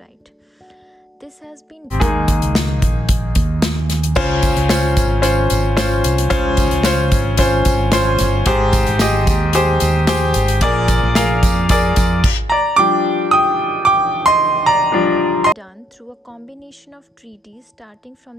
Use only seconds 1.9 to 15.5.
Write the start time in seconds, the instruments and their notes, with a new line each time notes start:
Already playing: grand piano C3 A#3 C4 G4 G#4
2.00 fretless electric bass D#2, grand piano D#3 G#3 A#3 D#4 G#4, kick, closed hi-hat
2.28 kick, closed hi-hat
2.42 fretless electric bass C#2, closed hi-hat
2.55 snare, closed hi-hat
2.82 fretless electric bass A#1, kick, closed hi-hat
3.09 kick, closed hi-hat
3.35 fretless electric bass D#2, kick, closed hi-hat
3.62 snare, closed hi-hat
3.90 snare, closed hi-hat
4.03 closed hi-hat
4.15 grand piano C#3 C#4 F4 C5, kick, crash, tambourine
4.42 kick, closed hi-hat, tambourine
4.56 fretless electric bass C#2, closed hi-hat
4.69 grand piano C#4 F4 C5, snare, closed hi-hat, tambourine
4.97 fretless electric bass G#1, kick, closed hi-hat, tambourine
5.22 grand piano C#4 F4 C5, closed hi-hat, tambourine
5.50 fretless electric bass G#1, closed hi-hat, tambourine
5.77 grand piano C#4 F4 C5, snare, closed hi-hat, tambourine
6.04 fretless electric bass C2, closed hi-hat, tambourine
6.18 closed hi-hat
6.30 grand piano C#3 C#4 F4 C5, kick, closed hi-hat
6.57 kick, closed hi-hat, tambourine
6.71 fretless electric bass C#2, closed hi-hat
6.83 grand piano C#4 F4 C5, snare, closed hi-hat, tambourine
7.12 fretless electric bass G#1, kick, closed hi-hat, tambourine
7.37 grand piano C#4 F4 C5, kick, closed hi-hat, tambourine
7.65 fretless electric bass G#1, kick, closed hi-hat, tambourine
7.92 grand piano C#4 F4 C5 C6, snare, closed hi-hat, tambourine
8.06 grand piano G#5
8.18 fretless electric bass G1, snare, closed hi-hat, tambourine
8.46 grand piano G#2 G4 G#4 C5, kick, closed hi-hat
8.73 kick, closed hi-hat, tambourine
8.87 fretless electric bass G#1, closed hi-hat
8.99 grand piano G4 G#4 D#5, snare, closed hi-hat, tambourine
9.27 fretless electric bass D#2, kick, closed hi-hat, tambourine
9.53 grand piano G4 G#4 C5, closed hi-hat, tambourine
9.80 fretless electric bass D#2, closed hi-hat, tambourine
10.07 grand piano G4 G#4 C5, snare, closed hi-hat, tambourine
10.34 fretless electric bass G#1, closed hi-hat, tambourine
10.48 closed hi-hat
10.61 fretless electric bass A#1, grand piano A#2 G#4 A#4 D5, kick, closed hi-hat, tambourine
10.88 kick, closed hi-hat, tambourine
11.03 fretless electric bass A#1
11.15 grand piano G#4 A#4 F5, snare, closed hi-hat, tambourine
11.43 fretless electric bass F2, kick, closed hi-hat, tambourine
11.69 grand piano G#4 A#4 D5, kick, closed hi-hat, tambourine
11.96 fretless electric bass F2, kick, closed hi-hat, tambourine
12.24 kick, crash
12.49 grand piano D5 A#5
12.76 grand piano F3 G3 D4 G5 D6
13.31 grand piano G5 D#6
13.85 grand piano G5 D6
14.26 grand piano D#5 C6
14.66 grand piano D5 A#5
14.92 grand piano F3 G3 D4
15.44 grand piano D#5 C6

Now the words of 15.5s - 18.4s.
done through a combination of treaties starting from